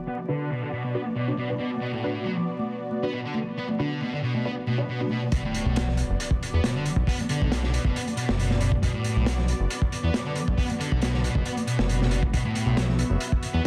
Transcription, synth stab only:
0.28 0.46 D4 medium
0.28 0.46 F#4 medium
0.28 0.46 B4 loud
0.95 1.06 D4 medium
0.95 1.06 F#4 medium
0.95 1.06 B4 medium
1.28 1.45 D4 medium
1.28 1.45 F#4 medium
1.28 1.45 C#5 medium
1.50 1.67 D4 medium
1.50 1.67 F#4 medium
1.50 1.67 B4 medium
2.04 2.15 D4 medium
2.04 2.15 F#4 medium
2.04 2.15 B4 loud
3.03 3.20 D4 medium
3.03 3.20 F#4 medium
3.03 3.20 B4 medium
3.79 3.97 D4 loud
3.79 3.97 F#4 medium
3.79 3.97 B4 loud
4.45 4.57 D4 medium
4.45 4.57 F#4 medium
4.45 4.57 B4 medium
4.78 4.95 D4 medium
4.78 4.95 F#4 medium
4.78 4.95 C#5 medium
5.00 5.17 D4 medium
5.00 5.17 F#4 medium
5.00 5.17 B4 medium

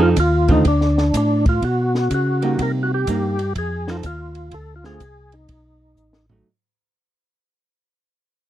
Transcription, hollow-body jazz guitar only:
0.00 0.15 F3 medium
0.00 0.15 C4 medium
0.00 0.15 D#4 medium
0.00 0.15 A4 medium
0.48 0.63 D3 medium
0.48 0.64 A3 medium
0.48 0.64 C4 medium
0.48 0.64 F4 medium
2.42 3.04 G3 medium
2.42 3.04 A#3 medium
2.42 3.04 D#4 medium
3.08 3.36 G3 medium
3.08 3.37 A#3 medium
3.08 3.37 D#4 medium
3.88 4.02 F3 medium
3.88 4.03 C4 medium
3.88 4.03 D#4 medium
3.88 4.03 A4 medium
4.85 4.99 D3 medium
4.85 5.00 A3 medium
4.85 4.99 C4 medium
4.85 5.00 F4 medium
6.31 6.46 F#3 medium
6.31 6.47 A3 medium
6.31 6.47 D#4 medium

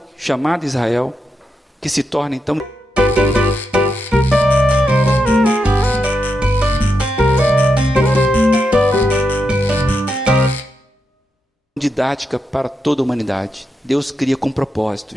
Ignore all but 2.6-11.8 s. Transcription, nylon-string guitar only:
2.97 3.10 F4 medium
2.97 3.09 G4 medium
2.97 3.10 B4 medium
3.17 3.29 F4 loud
3.17 3.29 G4 loud
3.17 3.29 B4 medium
3.35 3.48 F4 medium
3.35 3.48 G4 medium
3.35 3.48 B4 medium
3.74 3.87 F4 medium
3.74 3.86 G4 medium
3.74 3.87 B4 medium
4.13 4.18 G4 medium
4.31 4.88 A#4 medium
4.88 5.06 G4 medium
5.06 5.26 G#4 medium
5.26 5.46 G4 medium
5.44 5.63 F4 medium
5.63 5.84 D4 medium
5.84 6.61 G4 medium
7.18 7.37 G4 medium
7.37 7.76 A#4 loud
7.96 7.98 G4 medium
8.00 8.05 G4 medium
8.05 8.14 G#4 medium
8.15 8.68 G4 medium
8.73 8.90 B4 medium
8.93 10.04 G4 medium
10.27 10.45 C5 medium

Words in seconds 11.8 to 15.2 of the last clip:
didática para toda a humanidade. Deus cria com propósito,